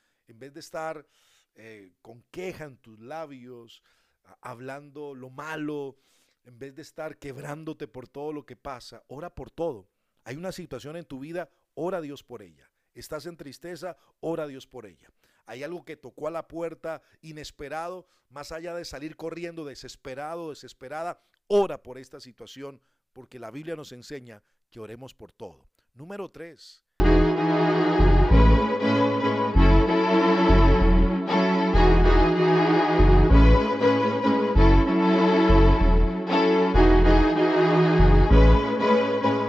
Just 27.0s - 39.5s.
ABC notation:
X:1
M:4/4
L:1/16
Q:"Swing 16ths" 1/4=96
K:F#dor
V:1 name="String section"
[E,DFG]2 [E,DFG]6 [A,,G,CB]3 [A,,G,CB]3 [A,,G,CB]2 | [F,CEA]2 [F,CEA]8 z [F,CEA]3 [E,DFG]2 | [E,DFG]2 [E,DFG]6 [A,,G,CB]3 [A,,G,CB]3 [A,,G,CB]2 | [F,CEA]2 [F,CEA]8 z [F,CEA]3 [E,DFG]2 |
[E,DFG]2 [E,DFG]6 [A,,G,CB]3 [A,,G,CB]3 [A,,G,CB]2 |]
V:2 name="Sub bass" clef=bass
E,,,2 z4 F,,,2 A,,,2 z6 | F,,,2 z4 F,,,2 E,,,2 z4 E,,,2- | E,,,2 z4 F,,,2 A,,,2 z6 | F,,,2 z4 F,,,2 E,,,2 z4 E,,,2- |
E,,,2 z4 F,,,2 A,,,2 z6 |]